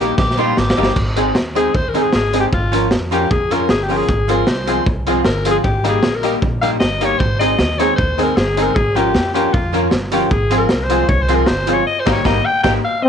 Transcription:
Already playing: A#1 G4
0.00 G3 A#3 D#4 G4
0.18 A#1 G4, kick, snare
0.31 snare
0.37 G3 A#3 D#4 F4 G4
0.57 G#1 G4, snare
0.70 snare
0.77 G1 G3 A#3 D#4 G4
0.83 snare
0.96 G#1, kick, crash
1.16 G#3 C4 D#4 G#4, closed hi-hat
1.35 D#2, muted hollow-body jazz guitar stroke, snare
1.55 G#3 C4 D#4 G#4, closed hi-hat
1.75 D#2 C5, kick
1.89 A#4
1.94 G#3 C4 D#4 G#4, closed hi-hat
2.02 G#4
2.12 G#1 G#4, snare
2.33 G#3 C4 D#4 G#4, closed hi-hat
2.40 G4
2.53 G#1 F4, kick
2.72 F3 A#3 C#4 F4 A#4, closed hi-hat
2.91 F2, muted hollow-body jazz guitar stroke, snare
3.11 F3 A#3 C#4 F4 G4 A#4, closed hi-hat
3.31 F2 G#4, kick
3.51 F3 A#3 C#4 F4 A#4, closed hi-hat
3.69 G1 G#4, snare
3.83 G4
3.89 F3 A#3 C#4 F4 A#4, open hi-hat
3.97 G#4
4.08 G#1, kick, hi-hat pedal
4.28 F3 G#3 C4 F4 G#4 A#4, closed hi-hat
4.47 C2 C5, muted hollow-body jazz guitar stroke, snare
4.67 F3 G#3 C4 F4 G#4, closed hi-hat
4.86 C2, kick
5.07 F3 G#3 C4 F4 G#4, closed hi-hat
5.25 G1 A#4, snare
5.45 F3 G#3 C4 F4 G#4, closed hi-hat
5.51 G#4
5.64 G#1 G4, kick
5.84 G3 A#3 D#4 G4, closed hi-hat
5.89 G#4
6.02 A#1, muted hollow-body jazz guitar stroke, snare
6.15 A#4
6.23 G3 A#3 D#4 G4, closed hi-hat
6.42 A#1, kick
6.61 G3 A#3 D#4 G4 F5, closed hi-hat
6.80 G1 D#5, snare
7.01 G3 A#3 D#4 G4 C#5, closed hi-hat
7.19 G#1 C5, kick
7.39 G#3 C4 D#4 G#4 D#5, closed hi-hat
7.59 D#2, snare
7.79 G#3 C4 D#4 G#4 C#5, closed hi-hat
7.96 D#2 C5, kick
8.18 G#3 C4 D#4 G#4, closed hi-hat
8.23 A#4
8.37 G1 G#4, snare
8.57 G#3 C4 D#4 G#4, closed hi-hat
8.63 A#4
8.75 G#1 G#4, kick
8.95 F3 A#3 C#4 F4 G4 A#4, closed hi-hat
9.14 F2, muted hollow-body jazz guitar stroke, snare
9.34 F3 A#3 C#4 F4 G4 A#4, closed hi-hat
9.54 F2 F4, kick
9.73 F3 A#3 C#4 F4 A#4, closed hi-hat
9.91 G1, snare
10.12 F3 A#3 C#4 F4 G4 A#4, closed hi-hat
10.31 G#1 G#4, kick
10.50 F3 G#3 C4 F4 G#4, closed hi-hat
10.58 A#4
10.69 C2, muted hollow-body jazz guitar stroke, snare
10.83 C5
10.89 F3 G#3 C4 F4 G#4, closed hi-hat
11.08 C2 C#5, kick
11.22 C5
11.28 F3 G#3 C4 F4 G#4, closed hi-hat
11.35 A#4
11.46 G1 C5, snare
11.66 F3 G#3 C4 F4 G#4, closed hi-hat
11.73 C#5
11.87 D#5
12.00 C5
12.06 G#1 G3 A#3 D#4 G4, kick, snare, crash
12.12 C#5
12.24 G#1 G3 A#3 D#4 G4 D#5, kick, snare
12.45 G5
12.63 G#1 G3 A#3 D#4 G4 G5, kick, snare
12.84 F5
13.03 C4 D#5

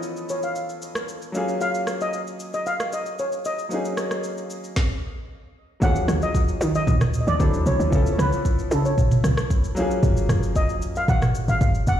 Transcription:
Already playing: E3 F3 B3 C#4 A4 D#5
0.03 shaker
0.16 shaker
0.29 C#5, shaker
0.43 F5, shaker
0.55 shaker
0.69 shaker
0.82 shaker
0.95 cross-stick, shaker
1.08 shaker
1.22 shaker
1.32 F#3 A#3 C#4 F4, shaker
1.37 G#4
1.48 shaker
1.61 F5, shaker
1.74 shaker
1.87 cross-stick, shaker
2.01 D#5, shaker
2.13 shaker
2.27 shaker
2.40 shaker
2.53 D#5, shaker
2.66 F5, shaker
2.80 cross-stick, shaker
2.92 D#5, shaker
3.06 shaker
3.19 C#5, shaker
3.32 shaker
3.45 D#5, shaker
3.59 shaker
3.69 F#3 A#3 C4 D#4, shaker
3.74 C#4 G#4
3.85 shaker
3.97 cross-stick, shaker
4.11 cross-stick, shaker
4.24 shaker
4.37 shaker
4.50 shaker
4.64 shaker
4.76 kick, snare
5.80 D#2 F3 F#3 A#3 C#4 F#5, kick, shaker
5.85 G#4
5.96 shaker
6.08 D#2, cross-stick, shaker
6.22 D#5, shaker
6.35 kick, shaker
6.48 shaker
6.61 D#3, shaker
6.75 D#5, shaker
6.87 D#2, kick, mid tom, shaker
7.01 cross-stick, mid tom, shaker
7.14 shaker
7.21 D#5
7.27 D#2 D5, shaker
7.39 D2 F#3 C4 D4 E4 A4, kick, shaker
7.54 shaker
7.66 C2 C#5, shaker
7.80 D#2, shaker
7.90 C#2 F3 B3 C#4 E4, kick, shaker
7.95 A4
8.06 shaker
8.13 C#5
8.19 C#2 B4, cross-stick, shaker
8.32 shaker
8.45 kick, shaker
8.59 shaker
8.71 C#3 A4, shaker
8.85 C#5, shaker
8.98 kick, mid tom, shaker
9.11 mid tom, shaker
9.24 C#2, cross-stick, shaker
9.37 cross-stick, shaker
9.50 kick, shaker
9.64 shaker
9.75 F3 F#3 A#3 C#4, shaker
9.80 G#4
9.91 shaker
10.03 F#1, kick, shaker
10.17 shaker
10.29 F#1, cross-stick, shaker
10.43 shaker
10.56 D#5, kick, shaker
10.69 shaker
10.82 F#2, shaker
10.96 F5, shaker
11.08 G#1 F#5, kick, mid tom, shaker
11.22 cross-stick, mid tom, shaker
11.35 shaker
11.48 G#1 F5, shaker
11.61 F#1, kick, shaker
11.75 shaker
11.87 F1 F#5, shaker

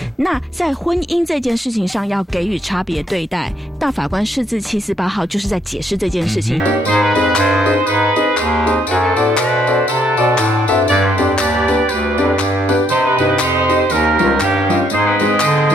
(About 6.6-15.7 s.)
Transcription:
Already playing: G2 A#3 C#4 G4 A#4 D#5 G5 C#6
6.65 A#3 D#4 G4 C#5, tambourine
6.85 G#2 D#4 G#4 C5 D#5 D#6, tambourine
7.02 D#4 G#4 B4
7.15 F2 C4 D#4 G#4 D#5, tambourine
7.36 G2 D#4 G#4 C5, clap, tambourine
7.66 C4 D#4 G#4 D#5, tambourine
7.86 G#2 D#4 G#4 B4, tambourine
8.16 C4 D#4 G#4 D#5, tambourine
8.36 D#2 C4 D#4 G4, clap, tambourine
8.66 C4 D#4 G#4 C5, tambourine
8.87 F#2 A3 F#4 C5 F#5 A5 D6, tambourine
9.02 D4 A4
9.16 A2 C4 F#4 A4 D5, tambourine
9.37 B2 D4 B4, clap, tambourine
9.67 C4 F#4 A4 D5, tambourine
9.88 C3 C4 D4 A4, tambourine
10.17 B2 C4 F#4 A4 D5, tambourine
10.38 A2, clap, tambourine
10.68 G2 C4 F#4 A4 E5, tambourine
10.88 G2 G4 B4 D5 G5, tambourine
11.03 G4 C5
11.18 F2 B3 D4 G4 D5, tambourine
11.38 D#2 G4 B4 D5, clap, tambourine
11.68 B3 D4 G4 B4, tambourine
11.89 D2 D4 G4 B4, tambourine
12.18 F2 B3 D4 G4 D5, tambourine
12.39 G2, clap, tambourine
12.69 B3 D4 G4 B4, tambourine
12.89 C3 D#4 G4 C5 D#5 D#6, tambourine
13.05 D#4 G4 B4
13.18 G2 C4 D#4 G4 D#5, tambourine
13.39 F2 D#4 G4 C5, clap, tambourine
13.69 C4 D#4 G4 D#5, tambourine
13.90 D#2 D#3 C#4 G4 A#4 F5 C#6, tambourine
14.19 C#2 G3 C#4 F4 C5, tambourine
14.40 G2 A#3 C#4 G4, clap, tambourine
14.69 G3 C#4 F4 D#5, tambourine
14.90 G#2 G#4 C5 D#5 G#5 D#6, tambourine
15.06 C4 G#4 B4
15.19 G#3 C4 D#4 C5, tambourine
15.40 D3 G#4 C5, clap, tambourine
15.70 G#3 C4 D#4 C5, tambourine

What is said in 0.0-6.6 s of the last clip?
那在婚姻这件事情上要给予差别对待，大法官释字七四八号就是在解释这件事情。